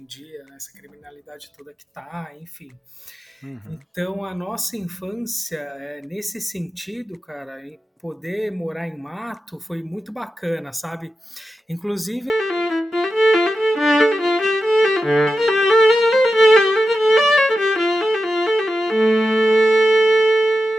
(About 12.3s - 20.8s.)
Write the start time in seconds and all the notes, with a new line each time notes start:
12.40 G4
12.50 F4
12.70 E4
12.93 F4
13.04 G4
13.13 A4
13.34 F4
13.46 G4
13.57 A4
13.78 D4
14.00 A4
14.12 G4
14.21 F4
14.41 G4
14.64 A4
14.85 G4
14.96 F4
15.05 D3
15.27 A4
15.39 A#4
15.48 G4
15.70 A4
15.90 A#4
16.13 C5
16.25 A#4
16.35 A4
16.56 G4
16.76 A4
16.89 A#4
16.97 A4
17.18 D5
17.38 C#5
17.50 A4
17.59 G4
17.79 F4
18.01 A4
18.15 G4
18.24 F4
18.47 A4
18.59 G4
18.68 F4
18.90 A3 A4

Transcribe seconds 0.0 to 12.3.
dia, né? essa criminalidade toda que tá, enfim. Uhum. Então a nossa infância, é, nesse sentido, cara, poder morar em mato foi muito bacana, sabe? Inclusive